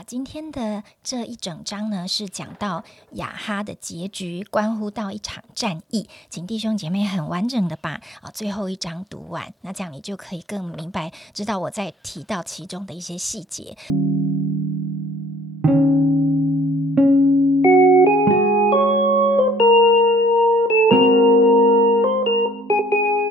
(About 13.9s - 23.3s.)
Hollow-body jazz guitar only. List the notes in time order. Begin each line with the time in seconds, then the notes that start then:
Already playing: D#3 G3 C#4 F4
15.64 D#3 C#4
16.97 C#4
18.27 G#3 F#4
20.92 G#3 C4 F#4 A#4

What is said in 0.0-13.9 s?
今天的这一整章呢，是讲到亚哈的结局，关乎到一场战役，请弟兄姐妹很完整的把啊最后一章读完，那这样你就可以更明白，知道我在提到其中的一些细节。